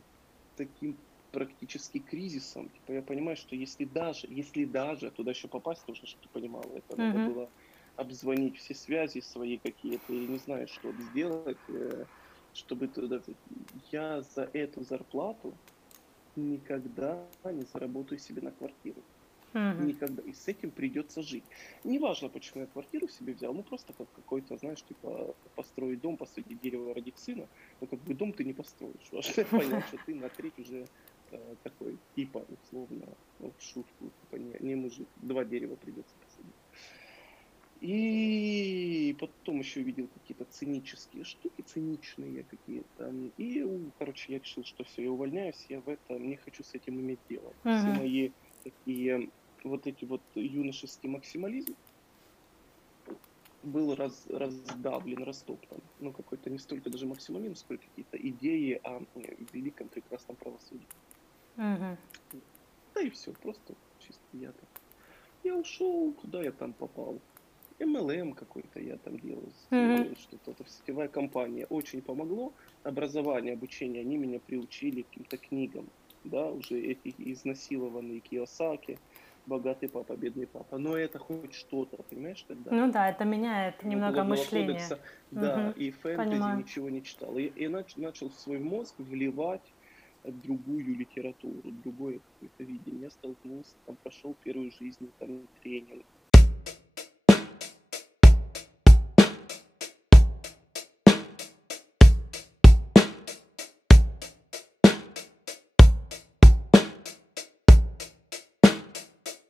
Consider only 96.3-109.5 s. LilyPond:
\new DrumStaff \with { instrumentName = "Drums" } \drummode { \time 6/8 \tempo 4. = 63 <hh bd>8 hh8 hh8 <hh sn>8 hh8 hh8 | <hh bd>8 hh8 <hh bd>8 <hh sn>8 hh8 hh8 | <hh bd>8 hh8 hh8 <hh sn>8 hh8 hh8 | <hh bd>8 hh8 <hh bd>8 <hh sn>8 hh8 hh8 |
<hh bd>8 hh8 hh8 <hh sn>8 hh8 hh8 | <hh bd>8 hh8 <hh bd>8 <hh sn>8 hh8 hh8 | <hh bd>8 hh8 hh8 <hh sn>8 hh8 hh8 | }